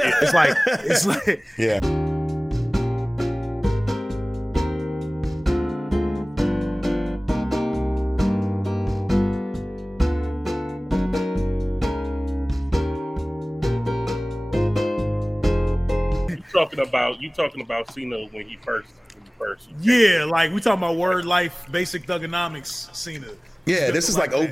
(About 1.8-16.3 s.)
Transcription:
1.82 upright bass D#2, nylon-string guitar D#3 C#4 F4 G4, kick, cross-stick, closed hi-hat
2.06 closed hi-hat
2.28 closed hi-hat
2.51 upright bass A#1, kick, closed hi-hat
2.73 upright bass A#1, nylon-string guitar A#2 C#4 F4 G4, kick, cross-stick, closed hi-hat
2.97 closed hi-hat
3.18 nylon-string guitar C#4 F4 G4, cross-stick, closed hi-hat
3.42 closed hi-hat
3.63 upright bass G#1, nylon-string guitar G#3 C4 G4 A#4, kick, closed hi-hat
3.87 nylon-string guitar C4 G4 A#4, cross-stick, closed hi-hat
4.09 upright bass G#1, closed hi-hat
4.34 closed hi-hat
4.54 upright bass D#2, nylon-string guitar D#3 C4 G4 A#4, kick, cross-stick, closed hi-hat
4.79 closed hi-hat
5.01 closed hi-hat
5.23 kick, closed hi-hat
5.46 upright bass D2, nylon-string guitar D3 G#3 C4 F4, kick, cross-stick, closed hi-hat
5.69 closed hi-hat
5.91 upright bass D2, nylon-string guitar G#3 C4 F4, closed hi-hat
6.15 closed hi-hat
6.37 upright bass G1, nylon-string guitar G2 F3 B3 D4, kick, cross-stick, closed hi-hat
6.61 closed hi-hat
6.83 nylon-string guitar F3 B3 D4, cross-stick, closed hi-hat
7.06 closed hi-hat
7.28 upright bass C2, nylon-string guitar C3 A#3 D#4 G4, kick, closed hi-hat
7.51 nylon-string guitar A#3 D#4 G4, cross-stick, closed hi-hat
7.73 upright bass C2, closed hi-hat
7.96 closed hi-hat
8.18 nylon-string guitar G2 A#3 D#4 G4, upright bass G2, kick, cross-stick, closed hi-hat
8.41 closed hi-hat
8.64 nylon-string guitar A#3 D#4 G4, closed hi-hat
8.87 kick, closed hi-hat
9.09 upright bass G1, nylon-string guitar G3 B3 F4 A4, kick, cross-stick, closed hi-hat
9.32 closed hi-hat
9.54 upright bass G1, closed hi-hat
9.78 closed hi-hat
10.00 upright bass D2, nylon-string guitar D3 B3 F4 A4, kick, cross-stick, closed hi-hat
10.23 closed hi-hat
10.45 nylon-string guitar B3 F4 A4, cross-stick, closed hi-hat
10.69 closed hi-hat
10.91 upright bass F#1, nylon-string guitar F#3 C#4 D#4 A#4, kick, closed hi-hat
11.13 nylon-string guitar C#4 D#4 A#4, cross-stick, closed hi-hat
11.35 upright bass F#1, closed hi-hat
11.60 closed hi-hat
11.82 upright bass C#2, nylon-string guitar C#3 C#4 D#4 A#4, kick, cross-stick, closed hi-hat
12.04 closed hi-hat
12.27 closed hi-hat
12.50 kick, closed hi-hat
12.72 upright bass D#2, nylon-string guitar D#3 C#4 G4 A#4, kick, cross-stick, closed hi-hat
12.95 closed hi-hat
13.16 upright bass D#2, closed hi-hat
13.41 closed hi-hat
13.62 upright bass A#1, nylon-string guitar A#2 C#4 G4 A#4, kick, cross-stick, closed hi-hat
13.85 nylon-string guitar C#4 G4 A#4, closed hi-hat
14.07 nylon-string guitar C#4 G4 A#4, cross-stick, closed hi-hat
14.30 closed hi-hat
14.52 upright bass G#1, nylon-string guitar G#3 D#4 F4 C5, kick, closed hi-hat
14.75 nylon-string guitar D#4 F4 C5, cross-stick, closed hi-hat
14.98 upright bass G#1, closed hi-hat
15.21 closed hi-hat
15.43 upright bass F1, nylon-string guitar F3 D#4 G#4 C5, kick, cross-stick, closed hi-hat
15.66 closed hi-hat
15.89 nylon-string guitar D#4 G#4 C5, closed hi-hat
16.12 kick, closed hi-hat

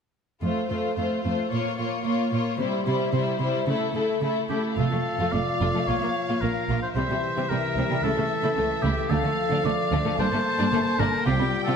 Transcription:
0.42 cello section F2, viola section A3, violin section F4 C5
0.69 cello section F2, viola section A3, violin section F4 C5
0.97 cello section F2, viola section A3, violin section F4 C5
1.24 cello section F2, viola section A3, violin section F4 C5
1.51 cello section A#2, viola section A#3, violin section F4 C#5
1.78 cello section A#2, viola section A#3, violin section F4 C#5
2.04 cello section A#2, viola section A#3, violin section F4 C#5
2.32 cello section A#2, viola section A#3, violin section F4 C#5
2.58 cello section C3, viola section G3, violin section E4 C5
2.86 cello section C3, viola section G3, violin section E4 C5
3.12 cello section C3, viola section G3, violin section E4 C5
3.39 cello section C3, viola section G3, violin section E4 C5
3.67 cello section C#3, viola section A3, violin section E4 A4
3.94 cello section C#3, viola section A3, violin section E4 A4
4.21 cello section C#3, viola section A3, violin section E4 A4
4.49 cello section C#3, viola section A3, violin section E4 A4, oboe G4
4.77 double bass section F1, cello section F2, french horn section F3 F4, viola section A3, violin section F4 F5, oboe A4
4.91 cello section F2, violin section A3, viola section A3
5.19 cello section F2, viola section A3, violin section F4
5.32 double bass section F1, cello section F2, violin section A3, viola section A3, oboe D5
5.60 double bass section F1, cello section F2, viola section A3, violin section F4
5.73 cello section F2, viola section A3, violin section A3
5.88 double bass section A#1, cello section A#2, viola section A#3, violin section F4, oboe C#5
6.02 cello section A#2, viola section A#3, violin section A#3
6.28 cello section A#2, viola section A#3, violin section F4
6.41 double bass section A#1, cello section A#2, violin section A#3, viola section A#3, oboe A#4
6.69 double bass section A#1, cello section A#2, viola section A#3, violin section F4
6.82 oboe C5
6.95 double bass section C2, cello section C3, french horn section E3 G4, viola section G3, violin section C4 E5, oboe C5
7.10 cello section C3, violin section G3, viola section G3
7.37 cello section C3, viola section G3, violin section C4
7.49 double bass section C2, cello section C3, violin section G3, viola section G3, oboe A#4
7.76 double bass section C2, cello section C3, viola section G3, violin section C4
7.90 cello section C3, violin section G3, viola section G3
8.02 double bass section C#2, cello section C#3, viola section A3, violin section E4, french horn section A4, oboe A4
8.17 cello section C#3, viola section A3, violin section A3
8.43 cello section C#3, viola section A3, violin section E4
8.57 double bass section C#2, cello section C#3, viola section A3, violin section A3
8.82 double bass section C#2, cello section C#3, viola section A3, violin section E4, oboe G4
9.10 double bass section D2, cello section D3, french horn section F3, viola section A3, violin section D4 F5, oboe A4
9.24 cello section D3, violin section A3, viola section A3
9.51 cello section D3, viola section A3, violin section D4
9.65 double bass section D2, cello section D3, violin section A3, viola section A3, oboe D5
9.92 double bass section D2, cello section D3, viola section A3, violin section D4
10.05 cello section D3, violin section A3, viola section A3
10.19 double bass section G1, cello section G2, french horn section A#3, viola section A#3, violin section D4 A5, oboe C5
10.33 cello section G2, violin section A3, viola section A#3
10.59 cello section G2, viola section A#3, violin section D4
10.72 double bass section G1, cello section G2, violin section A3, viola section A#3
10.99 double bass section G1, cello section G2, viola section A#3, violin section D4, oboe A#4
11.26 double bass section C2, cello section C3, french horn section G3 F4, viola section C4, violin section F4 G5, oboe G4
11.39 cello section C3, violin section G3, viola section C4
11.64 cello section C3, viola section C4, violin section F4, oboe A4

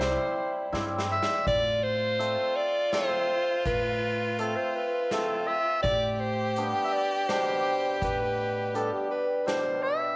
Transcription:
Already playing: upright bass C2, violin E4, clarinet C5
0.01 hammered dulcimer G3 C4 E4, snare, closed hi-hat
0.72 upright bass G2, hammered dulcimer G3 C4 E4, snare
0.99 snare
1.11 clarinet E5
1.23 snare
1.47 upright bass A2, violin F4, clarinet D5, kick, closed hi-hat
1.83 clarinet C5
2.19 hammered dulcimer A3 C4 E5, closed hi-hat
2.56 clarinet D5
2.92 hammered dulcimer A3 C4 E5, clarinet C5, snare, closed hi-hat
3.65 upright bass A2, clarinet B4, kick, closed hi-hat
4.39 hammered dulcimer A3 C4 E5, clarinet A4, closed hi-hat
4.56 clarinet C5
4.75 clarinet B4
5.11 hammered dulcimer A3 C4 E5, clarinet A4, snare, closed hi-hat
5.47 clarinet E5
5.83 upright bass A2, violin G4, clarinet D5, kick, closed hi-hat
6.13 clarinet D5
6.20 clarinet C5
6.56 hammered dulcimer G3 B3 D4, closed hi-hat
6.84 clarinet E5
6.93 clarinet D5
7.28 hammered dulcimer B2 G3 D4, clarinet C5, snare, closed hi-hat
8.02 upright bass A2, clarinet B4, kick, closed hi-hat
8.74 hammered dulcimer G3 B3 D4, clarinet A4, closed hi-hat
8.93 clarinet G4
9.11 clarinet B4
9.46 hammered dulcimer B2 G3 D4, clarinet C5, snare, closed hi-hat
9.83 clarinet E5

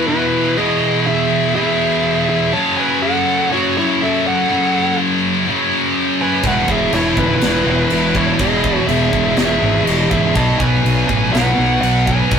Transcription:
Already playing: distorted electric guitar E2 B2 E3
0.07 lead electric guitar E4 B4
0.56 distorted electric guitar E2 B2 E3, lead electric guitar G#4 D#5
1.07 lead electric guitar G#4 E5
1.55 distorted electric guitar E2 B2 E3, lead electric guitar G#4 E5
2.29 lead electric guitar G#4 E5
2.53 distorted electric guitar F#2 C#3 F#3, lead electric guitar C#5 A5
2.77 lead electric guitar B4 G#5
3.02 lead electric guitar A4 F#5
3.50 distorted electric guitar F#2 C#3 F#3, lead electric guitar F#4 C#5
3.78 lead electric guitar E4 C#5
4.02 lead electric guitar A4 E5
4.26 lead electric guitar A4 F#5
4.48 distorted electric guitar F#2 C#3 F#3
5.46 distorted electric guitar F#2 C#3 F#3
6.21 lead electric guitar B4 G#5
6.43 fingered electric bass E1, distorted electric guitar E2 B2 E3, kick, crash
6.47 lead electric guitar B4 F#5
6.68 fingered electric bass E1, lead electric guitar G#4 E5, kick
6.93 fingered electric bass E1, lead electric guitar E4 C#5, crash
7.17 fingered electric bass C#1, lead electric guitar E4 B4, kick
7.41 fingered electric bass E1, distorted electric guitar E2 B2 E3, snare, crash
7.66 fingered electric bass E1
7.90 fingered electric bass E1, lead electric guitar E4 B4, crash
8.15 lead electric guitar E4 C#5, kick
8.38 fingered electric bass E1, distorted electric guitar E2 B2 E3, lead electric guitar G#4 D#5, kick, crash
8.64 kick
8.88 fingered electric bass E1, lead electric guitar G#4 E5, crash
9.13 fingered electric bass E1, kick
9.37 fingered electric bass E1, distorted electric guitar E2 B2 E3, lead electric guitar G#4 E5, snare, crash
9.62 fingered electric bass G#1
9.86 fingered electric bass E1, lead electric guitar G4 D#5, crash
10.11 fingered electric bass C#1, lead electric guitar G#4 E5, kick
10.35 fingered electric bass B1, distorted electric guitar B2 F#3 B3, lead electric guitar D#5 A5, kick, crash
10.60 fingered electric bass B1, lead electric guitar B4 G#5, kick
10.85 fingered electric bass B1, crash
11.09 fingered electric bass A1, kick
11.33 fingered electric bass B1, distorted electric guitar B2 F#3 B3, lead electric guitar B4 F#5, snare, crash
11.58 fingered electric bass B1
11.81 fingered electric bass B1, lead electric guitar B4 F#5, crash
12.07 lead electric guitar B4 G#5, kick
12.31 fingered electric bass B1, distorted electric guitar B2 F#3 B3, kick, crash

